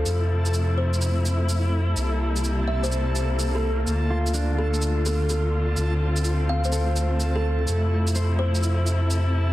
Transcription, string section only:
Already playing: F3
0.05 C3 A3 E4
1.96 C3 G3 A#3
3.86 D3 A3 F4
5.77 A3 C4
7.67 C3 F3 E4

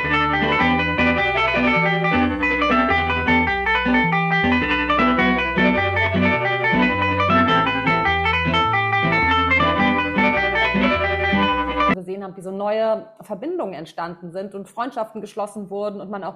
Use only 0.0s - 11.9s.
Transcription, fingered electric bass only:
0.03 D2
0.60 E2
0.98 E2
1.18 B1
1.76 E3
2.13 E2
2.33 B1
2.89 E2
3.28 E2
3.46 B1
4.03 E3
4.42 E2
4.62 B1
5.20 B1
5.58 B1
5.76 F#2
6.33 B2
6.73 B1
6.92 F#2
7.50 A1
7.87 A1
8.06 E2
8.64 A2
9.02 A1
9.21 E2
9.79 E1
10.17 E1
10.35 B1
10.94 E2
11.31 E1
11.51 B1

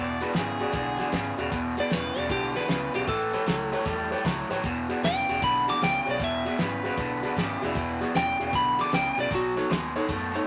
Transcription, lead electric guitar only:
1.80 D5
1.93 B4
2.18 D5
2.31 G4
2.56 B4
2.96 G4
3.08 A4
5.05 G5
5.44 B5
5.70 D6
5.84 G5
6.11 D5
6.24 E5
8.17 G5
8.55 B5
8.81 D6
8.94 G5
9.20 D5
9.35 F#4

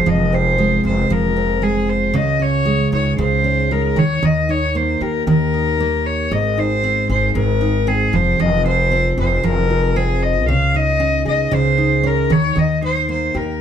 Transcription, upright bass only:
0.07 F1
0.85 F1
1.11 F1
2.15 C#2
2.93 C#2
3.18 C#2
3.97 D#2
4.23 D#2
5.01 D#2
5.27 D#2
6.31 G#1
7.09 G#1
7.35 G#1
8.13 F1
8.40 F1
9.18 F1
9.44 F1
10.48 C#2
11.26 C#2
11.52 C#2
12.30 D#2
12.57 D#2
13.35 D#2

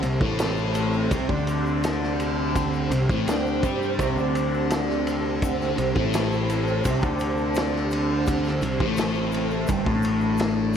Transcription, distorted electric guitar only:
0.03 C3
0.21 A2 A3
1.11 C3 C4
1.29 D3 D4
2.92 C3
3.10 A2 A3
3.28 D3 D4
3.64 G3 G4
3.99 C3 C4
4.17 D3 D4
5.77 C3
5.95 A2 A3
6.86 C3 C4
7.03 D3 D4
8.63 C3
8.80 A2 A3
9.68 G2 G3
9.85 A2 A3

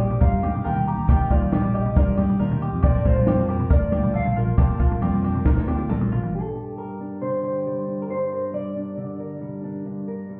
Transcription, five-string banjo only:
0.00 G4
0.21 A#4
0.43 G4
0.64 A#4
0.88 G4
1.10 G4
1.31 F4
1.53 G4
1.75 G4
1.96 A#4
2.17 G4
2.39 A#4
2.62 G4
2.83 G4
3.05 F4
3.28 G4
3.49 G4
3.70 A#4
3.92 G4
4.14 A4
4.36 F4
4.58 G4
4.79 F4
5.02 G4
5.24 G4
5.46 A#4
5.68 G4
5.89 A4
6.12 F4

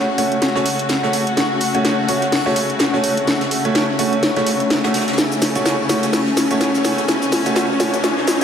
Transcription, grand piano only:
0.18 A3 C#4 F#4 C#5
0.55 A3 C#4 F#4 C#5
1.03 A3 C#4 F#4 C#5
1.75 A3 C#4 F#4 C#5
2.08 A3 C#4 F#4 C#5
2.46 A3 C#4 F#4 C#5
2.94 A3 C#4 F#4 C#5
3.65 A3 C#4 F#4 C#5
3.99 A3 C#4 F#4 C#5
4.36 A3 C#4 F#4 C#5
4.84 A3 C#4 F#4 C#5
5.55 A3 C#4 F#4 C#5
5.89 A3 C#4 F#4 C#5
6.51 A3 C#4 F#4 C#5
6.85 A3 C#4 F#4 C#5
7.46 A3 C#4 F#4 C#5
7.80 A3 C#4 F#4 C#5

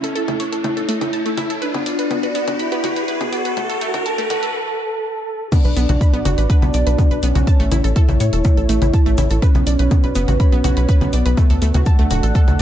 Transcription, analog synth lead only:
0.16 E4
1.62 D4
2.59 E4
3.33 F#4
4.06 A4
5.52 D4
6.50 D4
7.23 C#4
7.96 E4
9.42 C#4
10.40 C#4
11.13 B3
11.86 A3

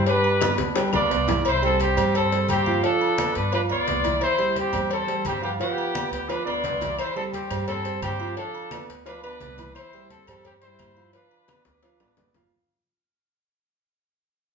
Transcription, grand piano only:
0.07 G3 G4 G5
0.42 B3 B4 D5
0.76 G3 G4 G5
0.93 B3 B4 D5
1.11 B3 B4 D5
1.28 E3 E4 E5
1.62 G3 G4 C5
1.96 G3 G4 C5
2.32 G3 G4 C5
2.66 F3 F4 F5
2.83 F3 F4 F5
3.18 B3 B4 D5
3.52 F3 F4 F5
3.70 B3 B4 D5
3.88 B3 B4 D5
4.05 E3 E4 E5
4.39 G3 G4 C5
4.73 G3 G4 C5
5.07 G3 G4 C5
5.42 F3 F4 F5
5.60 F3 F4 F5
5.94 B3 B4 D5
6.29 F3 F4 F5
6.45 B3 B4 D5
6.63 B3 B4 D5
6.81 E3 E4 E5
7.16 G3 G4 C5
7.51 G3 G4 C5
7.84 G3 G4 C5
8.20 F3 F4 F5
8.37 F3 F4 F5
8.72 B3 B4 D5
9.06 F3 F4 F5
9.24 B3 B4 D5
9.41 B3 B4 D5
9.58 E3 E4 E5
9.94 G3 G4 C5
10.29 G3 G4 C5
10.63 G3 G4 C5
10.97 F3 F4 F5
11.14 F3 F4 F5
11.48 B3 B4 D5
11.83 F3 F4 F5
12.01 B3 B4 D5
12.18 B3 B4 D5
12.35 F3 F4 F5

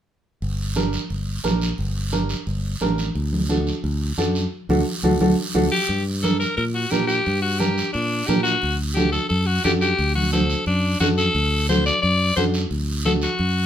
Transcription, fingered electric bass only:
0.42 G1
1.10 G1
1.44 A#1
1.79 G1
2.47 G1
2.81 A1
3.15 D2
3.84 D2
4.18 F#2
4.69 D2
5.03 D2
5.21 D2
5.55 D2
5.89 G2
6.58 A#2
6.92 A#2
7.27 G2
7.95 A#2
8.29 A#2
8.63 D2
9.31 F#2
9.65 F#2
9.99 D2
10.67 F#2
11.00 F#2
11.35 D2
12.03 F#2
12.37 F#2
12.71 D2
13.39 F#2

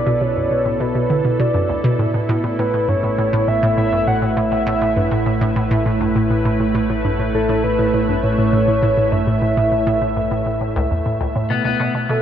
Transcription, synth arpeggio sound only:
0.06 B2
0.21 B2
0.36 F#2
0.51 B2
0.65 A2
0.80 B2
0.95 B2
1.10 D3
1.25 B2
1.40 B2
1.55 F#2
1.70 D2
1.84 B2
1.99 A2
2.14 A2
2.29 A2
2.44 A2
2.59 A2
2.74 A2
2.88 G2
3.03 A2
3.18 A2
3.33 A2
3.48 A2
3.63 A2
3.77 A2
3.92 G2
4.07 A2
4.22 A2
4.37 A2
4.52 A2
4.67 A2
4.82 A2
4.96 G2
5.11 A2
5.26 A2
5.41 A2
5.56 A2
5.71 A2
5.86 A2
6.01 G2
6.16 A2
6.30 A2
6.45 A2
6.60 A2
6.75 A2
6.90 A2
7.05 G2
7.19 A2
7.34 A2
7.49 A2
7.64 A2
7.79 A2
7.94 A2
8.09 G2
8.24 A2
8.38 A2
8.53 A2
8.68 A2
8.83 A2
8.97 A2
9.12 G2
9.27 A2
9.42 A2
9.57 A2
9.72 A2
9.87 A2
10.02 A2
10.17 G2
10.31 A2
10.46 A2
10.61 A2
10.76 C#2
10.91 E2
11.06 A2
11.21 C#2
11.36 A2
11.50 B2
11.65 B2
11.80 B2
11.95 B2
12.09 B2

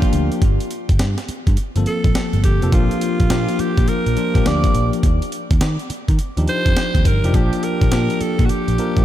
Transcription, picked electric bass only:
0.13 D2
0.42 G1
0.89 G1
1.00 G2
1.29 muted picked electric bass stroke
1.47 G2
1.58 muted picked electric bass stroke
1.76 G1
2.05 A#1
2.34 G1
2.44 G1
2.63 F1
2.73 A#1
3.20 A#1
3.30 A#2
3.59 muted picked electric bass stroke
3.78 A#2
3.88 muted picked electric bass stroke
4.07 A#1
4.35 A#1
4.46 D2
4.75 A#1
5.04 D#2
5.51 D#2
5.61 D#3
5.90 muted picked electric bass stroke
6.09 D#3
6.19 muted picked electric bass stroke
6.37 D#2
6.66 F2
6.95 D#2
7.06 G1
7.24 F1
7.34 A#1
7.82 A#1
7.92 A#2
8.21 muted picked electric bass stroke
8.39 A#2
8.50 muted picked electric bass stroke
8.68 A#1
8.97 A#1

